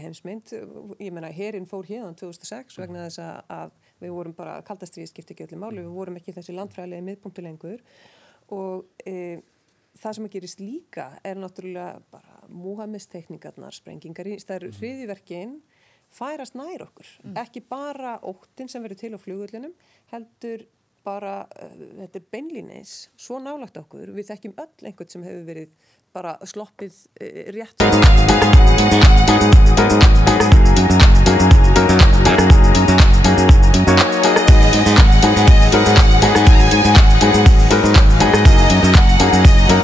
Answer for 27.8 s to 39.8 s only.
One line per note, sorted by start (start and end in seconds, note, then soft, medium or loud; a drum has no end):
27.80 28.26 F#3 medium
27.80 28.26 B3 medium
27.80 28.26 D#4 medium
27.80 28.52 F#4 medium
27.80 30.48 G#4 medium
27.80 28.26 A#4 loud
27.80 30.48 D#5 medium
27.80 30.48 D#6 medium
27.87 27.94 F#5 medium
27.92 28.02 G#2 loud
27.92 28.28 F5 loud
27.92 maracas medium
28.03 28.30 G#1 loud
28.03 kick loud
28.03 clap loud
28.03 maracas medium
28.17 maracas soft
28.28 28.39 G#2 loud
28.28 28.50 F#3 loud
28.28 28.51 B3 medium
28.28 28.51 D#4 medium
28.28 28.51 G#4 loud
28.28 28.52 F5 loud
28.28 open hi-hat loud
28.41 28.51 G#2 loud
28.41 cross-stick medium
28.41 maracas medium
28.52 28.74 G#1 loud
28.52 29.25 B3 medium
28.52 29.25 D#4 medium
28.52 29.26 G#4 medium
28.52 30.03 F#5 loud
28.52 34.44 G#5 medium
28.52 kick loud
28.52 maracas medium
28.67 maracas soft
28.78 28.89 G#2 medium
28.78 open hi-hat loud
28.91 29.01 G#2 loud
28.91 maracas medium
29.03 29.23 G#1 medium
29.03 kick loud
29.03 clap loud
29.03 maracas medium
29.17 maracas soft
29.27 29.39 G#2 loud
29.27 29.75 F#3 medium
29.27 29.75 B3 medium
29.27 29.75 D#4 medium
29.27 29.75 G#4 medium
29.27 open hi-hat loud
29.41 29.50 G#2 medium
29.41 maracas medium
29.52 29.73 G#1 loud
29.52 kick loud
29.52 maracas medium
29.66 maracas soft
29.77 29.88 G#2 loud
29.77 30.24 F#3 medium
29.77 30.24 B3 medium
29.77 30.24 D#4 medium
29.77 30.25 A#4 loud
29.77 open hi-hat loud
29.90 30.00 G#2 loud
29.90 maracas medium
30.02 30.29 G#1 loud
30.02 kick loud
30.02 clap loud
30.02 maracas medium
30.15 maracas soft
30.26 30.38 G#2 loud
30.26 30.49 F#3 loud
30.26 30.49 B3 medium
30.26 30.49 D#4 medium
30.26 30.49 G#4 loud
30.26 open hi-hat loud
30.40 30.50 G#2 loud
30.40 cross-stick medium
30.40 maracas medium
30.50 30.72 F#1 loud
30.50 31.23 F#3 medium
30.50 31.23 A#3 medium
30.50 31.23 D#4 medium
30.50 34.45 F#4 medium
30.50 31.24 G#4 medium
30.50 39.84 D#5 medium
30.50 34.45 A#5 medium
30.50 kick loud
30.50 maracas medium
30.65 maracas soft
30.76 30.87 F#2 medium
30.76 open hi-hat loud
30.90 30.99 F#2 loud
30.90 maracas medium
31.01 31.22 F#1 medium
31.01 kick loud
31.01 clap loud
31.01 maracas medium
31.15 maracas soft
31.26 31.37 F#2 medium
31.26 31.73 F#3 medium
31.26 31.74 A#3 medium
31.26 31.74 D#4 medium
31.26 31.74 G#4 medium
31.26 open hi-hat loud
31.40 31.49 F#2 medium
31.40 maracas medium
31.51 31.71 F#1 loud
31.51 kick loud
31.51 maracas medium
31.64 maracas soft
31.75 31.86 F#2 loud
31.75 32.22 F#3 medium
31.75 32.22 A#3 medium
31.75 32.23 D#4 medium
31.75 32.23 A#4 loud
31.75 open hi-hat loud
31.89 31.99 F#2 loud
31.89 maracas medium
32.00 32.27 F#1 loud
32.00 kick loud
32.00 clap loud
32.00 maracas medium
32.13 maracas soft
32.25 32.36 F#2 loud
32.25 32.47 F#3 loud
32.25 32.47 A#3 medium
32.25 32.48 D#4 medium
32.25 32.48 G#4 loud
32.25 open hi-hat loud
32.38 32.48 F#2 loud
32.38 cross-stick medium
32.38 maracas medium
32.49 32.71 F#1 loud
32.49 33.21 F#3 medium
32.49 33.22 A#3 medium
32.49 33.22 D#4 medium
32.49 33.22 G#4 medium
32.49 kick loud
32.49 maracas medium
32.64 maracas soft
32.75 32.86 F#2 medium
32.75 open hi-hat loud
32.88 32.98 F#2 loud
32.88 maracas medium
33.00 33.20 F#1 medium
33.00 kick loud
33.00 clap loud
33.00 maracas medium
33.13 maracas soft
33.24 33.35 F#2 loud
33.24 33.72 F#3 medium
33.24 33.72 A#3 medium
33.24 33.72 D#4 medium
33.24 33.72 G#4 medium
33.24 open hi-hat loud
33.37 33.47 F#2 medium
33.37 maracas medium
33.49 33.70 F#1 loud
33.49 kick loud
33.49 maracas medium
33.63 maracas soft
33.74 33.85 F#2 medium
33.74 open hi-hat loud
33.87 33.99 F#2 medium
33.87 34.21 F#3 medium
33.87 34.21 A#3 medium
33.87 34.21 D#4 medium
33.87 34.21 C#5 loud
33.87 maracas medium
33.99 34.22 C#5 medium
33.99 clap loud
33.99 maracas medium
34.12 maracas soft
34.23 34.46 F#3 medium
34.23 34.46 A#3 medium
34.23 34.46 D#4 medium
34.23 34.46 G#4 loud
34.23 34.98 D#5 loud
34.23 open hi-hat loud
34.36 cross-stick medium
34.36 maracas medium
34.47 34.69 G#1 loud
34.47 35.20 F#3 medium
34.47 35.20 B3 medium
34.47 35.21 D#4 medium
34.47 38.41 G#4 medium
34.47 35.21 G#4 medium
34.47 38.42 F#5 medium
34.47 38.42 G#5 medium
34.47 kick loud
34.47 ride medium
34.47 maracas medium
34.62 maracas soft
34.73 34.84 G#2 medium
34.73 open hi-hat loud
34.86 34.96 G#2 loud
34.86 maracas medium
34.97 35.19 G#1 medium
34.97 35.47 F#5 loud
34.97 kick loud
34.97 clap loud
34.97 ride medium
34.97 maracas medium
35.12 maracas soft
35.23 35.34 G#2 loud
35.23 35.70 F#3 medium
35.23 35.70 B3 medium
35.23 35.70 D#4 medium
35.23 35.71 G#4 medium
35.23 open hi-hat loud
35.36 35.46 G#2 medium
35.36 maracas medium
35.47 35.68 G#1 loud
35.47 35.72 D#5 loud
35.47 kick loud
35.47 ride medium
35.47 maracas medium
35.62 maracas soft
35.71 35.83 G#2 loud
35.71 36.19 F#3 medium
35.71 36.19 B3 medium
35.71 36.19 D#4 medium
35.71 36.20 A#4 loud
35.71 36.42 F#5 loud
35.71 open hi-hat loud
35.86 35.95 G#2 loud
35.86 maracas medium
35.97 36.24 G#1 loud
35.97 kick loud
35.97 clap loud
35.97 ride medium
35.97 maracas medium
36.11 maracas soft
36.22 36.33 G#2 loud
36.22 36.44 F#3 loud
36.22 36.44 B3 medium
36.22 36.44 D#4 medium
36.22 36.44 G#4 loud
36.22 open hi-hat loud
36.35 36.45 G#2 loud
36.35 cross-stick medium
36.35 maracas medium
36.45 36.67 G#1 loud
36.45 37.18 F#3 medium
36.45 37.18 B3 medium
36.45 37.19 D#4 medium
36.45 37.19 G#4 medium
36.45 36.54 G#5 loud
36.45 kick loud
36.45 ride medium
36.45 maracas medium
36.54 36.61 A#5 medium
36.60 36.96 G#5 loud
36.60 maracas soft
36.71 36.82 G#2 medium
36.71 open hi-hat loud
36.85 36.94 G#2 loud
36.85 maracas medium
36.96 37.17 G#1 medium
36.96 37.71 F#5 loud
36.96 kick loud
36.96 clap loud
36.96 ride medium
36.96 maracas medium
37.10 maracas soft
37.21 37.32 G#2 loud
37.21 37.69 F#3 medium
37.21 37.69 B3 medium
37.21 37.69 D#4 medium
37.21 37.69 G#4 medium
37.21 open hi-hat loud
37.34 37.44 G#2 medium
37.34 maracas medium
37.46 37.67 G#1 loud
37.46 kick loud
37.46 ride medium
37.46 maracas medium
37.59 maracas soft
37.70 37.81 G#2 loud
37.70 38.17 F#3 medium
37.70 38.18 B3 medium
37.70 38.18 D#4 medium
37.70 38.18 A#4 loud
37.70 open hi-hat loud
37.84 37.93 G#2 loud
37.84 maracas medium
37.96 38.22 G#1 loud
37.96 38.04 C#5 medium
37.96 kick loud
37.96 clap loud
37.96 ride medium
37.96 maracas medium
38.10 38.20 F5 medium
38.10 maracas soft
38.20 38.31 G#2 loud
38.20 38.42 F#3 loud
38.20 38.42 B3 medium
38.20 38.43 D#4 medium
38.20 38.43 G#4 loud
38.20 38.95 D#5 loud
38.20 open hi-hat loud
38.33 38.43 G#2 loud
38.33 cross-stick medium
38.33 maracas medium
38.45 38.66 F#1 loud
38.45 39.17 F#3 medium
38.45 39.17 A#3 medium
38.45 39.17 D#4 medium
38.45 39.84 F#4 medium
38.45 39.17 G#4 medium
38.45 39.84 G#5 medium
38.45 39.84 A#5 medium
38.45 kick loud
38.45 ride medium
38.45 maracas medium
38.58 maracas soft
38.70 38.81 F#2 medium
38.70 open hi-hat loud
38.83 38.92 F#2 loud
38.83 maracas medium
38.94 39.15 F#1 medium
38.94 39.44 F#5 loud
38.94 kick loud
38.94 clap loud
38.94 ride medium
38.94 maracas medium
39.09 maracas soft
39.19 39.30 F#2 loud
39.19 39.67 F#3 medium
39.19 39.67 A#3 medium
39.19 39.67 D#4 medium
39.19 39.67 G#4 loud
39.19 open hi-hat loud
39.33 39.42 F#2 medium
39.33 maracas medium
39.44 39.65 F#1 loud
39.44 39.69 D#5 loud
39.44 kick loud
39.44 ride medium
39.44 maracas medium
39.58 maracas soft
39.69 39.80 F#2 loud
39.69 39.84 F#3 medium
39.69 39.84 A#3 medium
39.69 39.84 D#4 medium
39.69 39.84 A#4 loud
39.69 39.84 F#5 loud
39.69 open hi-hat loud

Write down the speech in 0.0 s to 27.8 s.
heimsmynd. Ég menna, herinn fór hérðan 2006 vegna þess að við vorum bara kaldastriði skipti ekki öllu máli, við vorum ekki þessi landfræðilegi miðpunktu lengur. Og e, það sem að gerist líka er náttúrulega bara múhamistekningarnar, sprengingar í, það eru hriðiverkinn færast nær okkur, mm. ekki bara óttin sem verður til á flugullinum heldur bara, uh, þetta er beinlíneis, svo nálagt okkur. Við þekkjum öll einhvern sem hefur verið bara sloppið uh, rétt